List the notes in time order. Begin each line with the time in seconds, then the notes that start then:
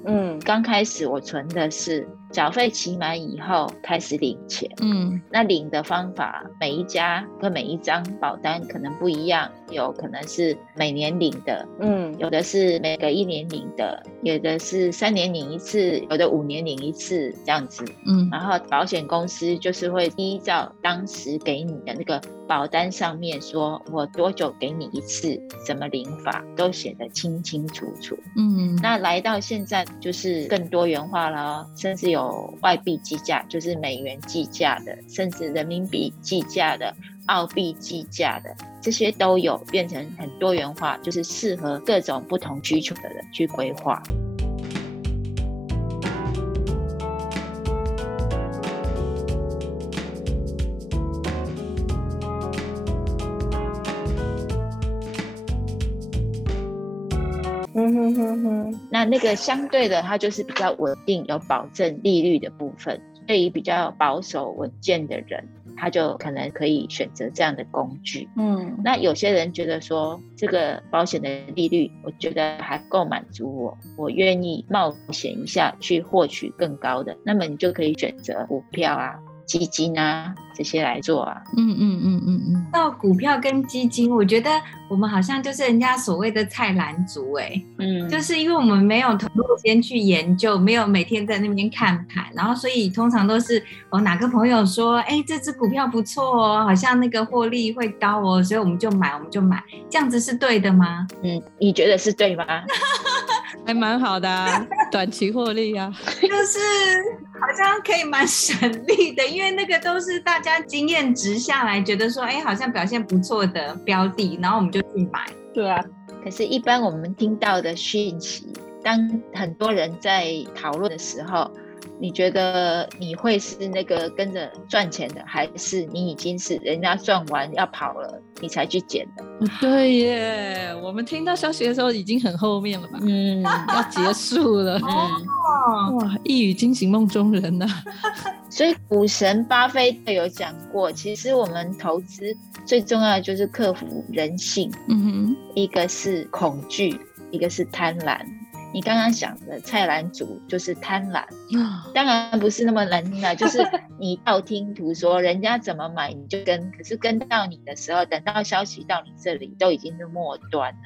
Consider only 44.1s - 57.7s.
Already playing: G3 G4
44.10 A1
44.39 D3 G3 B3, kick, closed hi-hat
44.59 closed hi-hat
44.63 snare
44.71 closed hi-hat
44.75 finger snap, snare
45.05 G1, kick, closed hi-hat
45.25 closed hi-hat
45.37 D3 G3 B3, kick, closed hi-hat
45.69 A1 E3 E4, kick, closed hi-hat
45.90 closed hi-hat
46.02 B1 F#3 D4 F#4 G4 B4, snare, closed hi-hat
46.07 finger snap
46.25 B1, snare
46.35 G3 G4, closed hi-hat
46.55 C#2, kick, closed hi-hat
46.67 D2 E3 F#3 A3 C#4 A4, kick, closed hi-hat, shaker
46.89 shaker
47.00 A3 A4, closed hi-hat
47.19 closed hi-hat, shaker
47.31 finger snap, closed hi-hat, shaker
47.36 finger snap, snare
47.54 shaker
47.65 C#2 A3 A4, kick, closed hi-hat, shaker
47.86 kick, shaker
47.98 A1 B3 B4, closed hi-hat, shaker
48.19 A1, kick, shaker
48.31 E3 F#3 C#4 E4 F#4 C#5, kick, closed hi-hat, shaker
48.53 shaker
48.58 G#4
48.63 A3 E4 F#4 A4 C#5, finger snap, snare, closed hi-hat, shaker
48.68 finger snap
48.84 E2, kick, snare, shaker
48.96 C#2 F#3 F#4, open hi-hat, shaker
49.16 closed hi-hat, shaker
49.28 D2 E3 F#3 C#4, kick, closed hi-hat, shaker
49.50 shaker
49.61 closed hi-hat
49.80 closed hi-hat, shaker
49.93 finger snap, closed hi-hat, shaker
49.97 finger snap, snare
50.15 shaker
50.26 C#2, kick, closed hi-hat, shaker
50.47 shaker
50.59 kick, closed hi-hat, shaker
50.80 shaker
50.91 D2 E3 E4, kick, closed hi-hat, shaker
51.13 shaker
51.24 D#2 F#3 A3 C4 D#4 F#4 C5, finger snap, snare, closed hi-hat, shaker
51.29 finger snap
51.45 D#2, snare, shaker
51.56 G#3 G#4, open hi-hat, shaker
51.77 D#2, kick, closed hi-hat, shaker
51.89 E1 D3 F#3 G#3 C#4 G#4, kick, closed hi-hat, shaker
52.10 shaker
52.22 G#3 G#4, closed hi-hat
52.41 F#3 F#4, closed hi-hat, shaker
52.53 finger snap, closed hi-hat, shaker
52.58 finger snap, snare
52.75 shaker
52.87 E1 E3 E4, kick, closed hi-hat, shaker
53.07 kick, shaker
53.19 B1 G#3 G#4, closed hi-hat, shaker
53.40 B1, kick, shaker
53.52 G#3 D4 G#4 C#5, kick, closed hi-hat, shaker
53.74 shaker
53.85 D4 G#4 C#5, finger snap, snare, closed hi-hat, shaker
53.89 finger snap
54.06 C#2, kick, snare, shaker
54.17 G#1 B3 B4, open hi-hat, shaker
54.38 closed hi-hat, shaker
54.49 A1 A3 A4, kick, closed hi-hat, shaker
54.71 shaker
54.82 kick, closed hi-hat
55.02 closed hi-hat, shaker
55.06 snare
55.14 finger snap, closed hi-hat, shaker
55.19 finger snap, snare
55.36 shaker
55.48 G1 D3 G3 B3, kick, closed hi-hat, shaker
55.68 closed hi-hat, shaker
55.81 kick, closed hi-hat, shaker
56.01 shaker
56.13 A1, kick, closed hi-hat, shaker
56.34 closed hi-hat, shaker
56.46 G3 G4, kick, snare
57.11 D2 E3 F#3 C#4 F#4 E5 F#5 C#6 E6, kick, closed hi-hat, shaker
57.32 shaker
57.44 F#3 F#4, closed hi-hat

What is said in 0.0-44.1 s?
嗯刚开始我存的是缴费期满以后开始领钱，嗯那领的方法每一家跟每一张保单可能不一样，有可能是每年领的，嗯有的是每隔一年领的，有的是三年领一次，有的五年领一次这样子。嗯然后保险公司就是会依照当时给你的那个保单上面说，我多久给你一次，怎么领法都写得清清楚楚。嗯，那来到现在就是更多元化了哦，甚至有外币计价，就是美元计价的，甚至人民币计价的、澳币计价的，这些都有变成很多元化，就是适合各种不同需求的人去规划。